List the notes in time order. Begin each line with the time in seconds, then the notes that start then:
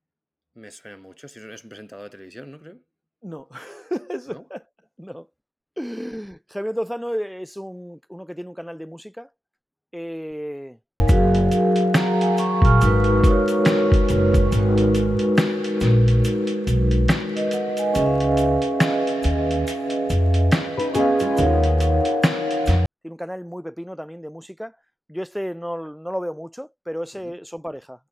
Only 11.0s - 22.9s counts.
Already playing: D#4 A#4 C#5 F5 G#5
11.07 F#1 F#3 F#4 G#4, kick, closed hi-hat, shaker
11.12 A#4 F5
11.35 closed hi-hat
11.52 closed hi-hat, shaker
11.76 closed hi-hat
11.94 F#5 A#5, finger snap, snare, closed hi-hat, shaker
12.21 F5 G#5, closed hi-hat
12.37 A#5 C#6, closed hi-hat, shaker
12.62 A#1 C#6 F6, kick, closed hi-hat
12.80 G#1 G#3 D#4 F#4, closed hi-hat, shaker
12.84 A#4 B4
13.04 closed hi-hat
13.22 G#3 D#4 F#4, kick, closed hi-hat, shaker
13.27 A#4 C#5
13.48 closed hi-hat, shaker
13.65 finger snap, snare, closed hi-hat, shaker
13.92 kick, closed hi-hat
14.09 F#1, closed hi-hat, shaker
14.34 kick, closed hi-hat, shaker
14.51 G#1 G#3 D#4 F#4, closed hi-hat, shaker
14.55 A#4 B4
14.78 closed hi-hat
14.95 closed hi-hat, shaker
15.19 closed hi-hat
15.38 finger snap, snare, closed hi-hat, shaker
15.64 closed hi-hat
15.80 A#1, snare, closed hi-hat, shaker
16.08 closed hi-hat
16.24 closed hi-hat, shaker
16.47 closed hi-hat
16.67 B1, closed hi-hat, shaker
16.91 closed hi-hat
17.08 finger snap, snare, closed hi-hat, shaker
17.36 B4 D#5, closed hi-hat
17.51 D#5 F#5, closed hi-hat, shaker
17.77 G#5, closed hi-hat, shaker
17.93 C#2 C#4 G#4 B4, closed hi-hat, shaker
17.98 D#5 E5
18.06 F5
18.20 closed hi-hat
18.37 closed hi-hat, shaker
18.62 closed hi-hat
18.80 finger snap, snare, closed hi-hat, shaker
19.07 closed hi-hat
19.23 D#2, closed hi-hat, shaker
19.51 closed hi-hat
19.67 closed hi-hat, shaker
19.90 closed hi-hat
20.10 F2, closed hi-hat, shaker
20.34 closed hi-hat
20.51 finger snap, snare, closed hi-hat, shaker
20.78 D#4 B4, closed hi-hat
20.94 B3 C#4 G#4 B4, closed hi-hat, shaker
20.98 D#5 F5
21.19 G#3 F4, closed hi-hat, shaker
21.36 D#2 D#4 A#4 C#5, closed hi-hat, shaker
21.41 F5 F#5
21.63 closed hi-hat
21.80 closed hi-hat, shaker
22.05 closed hi-hat
22.23 finger snap, snare, closed hi-hat, shaker
22.51 closed hi-hat
22.66 F2, snare, closed hi-hat, shaker